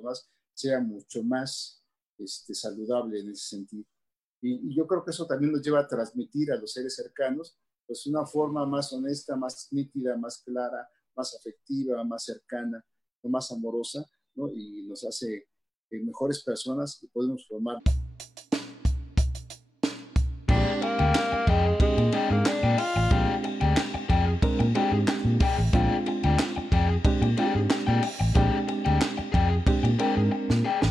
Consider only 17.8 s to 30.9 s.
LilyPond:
<<
  \new Staff \with { instrumentName = "Overdriven electric guitar" } { \time 4/4 \key bes \mixolydian \tempo 4 = 92 r1 | <aes' d'' g''>16 r8 <aes' d'' g''>16 r8 <aes' d'' g''>16 r8. <aes' d'' g''>16 r8 <aes' d'' g''>16 r8 | <aes' d'' g''>16 r8 <aes' d'' g''>16 r8 <aes' d'' g''>16 r8. <aes' d'' g''>16 r8. <aes' d'' g''>16 r16 | <aes' d'' g''>16 r8 <aes' d'' g''>16 r8 <aes' d'' g''>16 r8. <aes' d'' g''>16 r8 <aes' d'' g''>16 r8 |
<aes' d'' g''>16 r8 <aes' d'' g''>16 r8 <aes' d'' g''>16 r8. <aes' d'' g''>16 r8. <aes' d'' g''>16 r16 | }
  \new Staff \with { instrumentName = "Reed electric piano" } { \time 4/4 \key bes \mixolydian r1 | <aes c' d' f' g'>4. r8 <aes c' d' g'>8 <aes c' d' aes'>4 r8 | <aes c' d' g'>4. r8 <aes c' d' bes'>8 <aes c' d' ges' g'>4 r8 | <aes c' d' f'>4. r8 <aes c' d' g'>8 <aes c' d' f' g'>4 r8 |
<aes c' d' g'>4. r8 <aes c' d' g'>8 <aes c' d' bes'>4 r8 | }
  \new Staff \with { instrumentName = "Tenor saxophone" } { \time 4/4 \key bes \mixolydian r1 | d'8 bes4 aes8 aes8. bes16 d'8 f'8~ | f'8 r2. r8 | r1 |
r1 | }
  \new Staff \with { instrumentName = "Fingered electric bass" } { \clef bass \time 4/4 \key bes \mixolydian r1 | bes,,16 r8 d,16 r8 f,8 r16 bes,16 r16 aes,16 r16 bes,16 r16 a,,16 | bes,,16 r8 d,16 r8 f,8 r16 bes,16 r16 aes,16 r16 bes,16 r16 a,,16 | bes,,16 r8 d,16 r8 f,8 r16 bes,16 r16 aes,16 r16 bes,16 r16 a,,16 |
bes,,16 r8 d,16 r8 f,8 r16 bes,16 r16 aes,16 r16 bes,16 r16 a,,16 | }
  \new DrumStaff \with { instrumentName = "Drums" } \drummode { \time 4/4 <hh bd>8 hh16 hh16 <hh sn>8 <hh bd>8 <hh bd>16 hh16 hh8 <hh sn>8 <hh bd>8 | <cymc bd>8 rb16 rb16 <hc rb sn>8 <bd rb>8 <bd rb>16 rb16 rb8 <hc rb sn>8 <hho rb>8 | <hhp bd rb>8 rb16 rb16 <hc rb sn>8 <bd rb>8 <bd rb>16 rb16 rb8 <hc rb sn>8 <hho bd rb>8 | <hhp bd rb>8 rb16 rb16 <hc rb sn>8 <bd rb>8 <bd rb>16 rb16 rb8 <hc rb sn>8 <hho rb>8 |
<hhp bd rb>8 rb16 rb16 <hc rb sn>8 <bd rb>8 <bd rb>16 rb16 rb8 r16 sn8 sn16 | }
>>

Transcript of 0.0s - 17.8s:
demás sea mucho más este, saludable en ese sentido. Y, yo creo que eso también nos lleva a transmitir a los seres cercanos pues una forma más honesta, más nítida, más clara, más afectiva, más cercana, más amorosa, ¿no? y nos hace eh, mejores personas y podemos formar